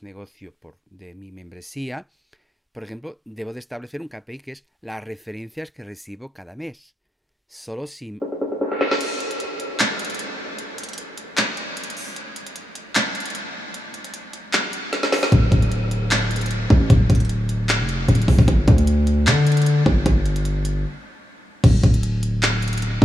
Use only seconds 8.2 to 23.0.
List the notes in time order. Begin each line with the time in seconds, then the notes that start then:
8.22 snare, closed hi-hat
8.32 snare
8.41 snare, closed hi-hat
8.52 snare
8.61 snare, closed hi-hat
8.72 snare
8.81 snare
8.91 snare
9.01 closed hi-hat, crash
9.20 closed hi-hat
9.31 closed hi-hat
9.40 closed hi-hat
9.60 closed hi-hat
9.80 clap, closed hi-hat
9.99 closed hi-hat
10.05 closed hi-hat
10.10 closed hi-hat
10.14 closed hi-hat
10.19 closed hi-hat
10.59 closed hi-hat
10.78 closed hi-hat
10.83 closed hi-hat
10.89 closed hi-hat
10.93 closed hi-hat
10.98 closed hi-hat
11.18 closed hi-hat
11.37 clap, closed hi-hat
11.57 closed hi-hat
11.77 closed hi-hat
11.83 closed hi-hat
11.90 closed hi-hat
11.97 open hi-hat
12.16 closed hi-hat
12.36 closed hi-hat
12.47 closed hi-hat
12.56 closed hi-hat
12.75 closed hi-hat
12.95 clap, closed hi-hat
13.15 closed hi-hat
13.20 closed hi-hat
13.26 closed hi-hat
13.30 closed hi-hat
13.35 closed hi-hat
13.74 closed hi-hat
13.94 closed hi-hat
14.04 closed hi-hat
14.14 closed hi-hat
14.33 closed hi-hat
14.53 clap, closed hi-hat
14.73 closed hi-hat
14.93 snare, closed hi-hat
15.03 snare
15.12 snare, open hi-hat
15.23 snare
15.32 D1, kick, closed hi-hat
15.52 D1, kick, closed hi-hat
15.62 closed hi-hat
15.72 closed hi-hat
15.91 closed hi-hat
16.11 clap, closed hi-hat
16.31 closed hi-hat
16.36 closed hi-hat
16.41 closed hi-hat
16.46 closed hi-hat
16.51 closed hi-hat
16.70 A1, kick
16.90 D1, kick, closed hi-hat
17.10 D1, kick, closed hi-hat
17.15 closed hi-hat
17.20 closed hi-hat
17.25 closed hi-hat
17.29 closed hi-hat
17.49 closed hi-hat
17.69 clap, closed hi-hat
17.79 F1
17.89 closed hi-hat
18.08 D1, closed hi-hat
18.15 closed hi-hat
18.22 closed hi-hat
18.28 F1, kick, open hi-hat
18.39 D1, kick
18.48 G1, kick, closed hi-hat
18.68 D2, kick, closed hi-hat
18.78 closed hi-hat
18.87 closed hi-hat
19.07 closed hi-hat
19.27 D3, clap, closed hi-hat
19.47 closed hi-hat
19.52 closed hi-hat
19.57 closed hi-hat
19.62 closed hi-hat
19.66 closed hi-hat
19.86 G1, kick
20.06 G1, kick, closed hi-hat
20.26 closed hi-hat
20.36 closed hi-hat
20.45 closed hi-hat
20.65 closed hi-hat
21.64 D1, kick, closed hi-hat, crash
21.83 D1, kick, closed hi-hat
21.94 closed hi-hat
22.03 closed hi-hat
22.23 closed hi-hat
22.43 clap, closed hi-hat
22.62 closed hi-hat
22.68 closed hi-hat
22.73 closed hi-hat
22.78 closed hi-hat
22.82 closed hi-hat
23.02 A1, kick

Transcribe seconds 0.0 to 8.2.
negocio por, de mi membresía, por ejemplo, debo de establecer un KPI que es las referencias que recibo cada mes. Solo si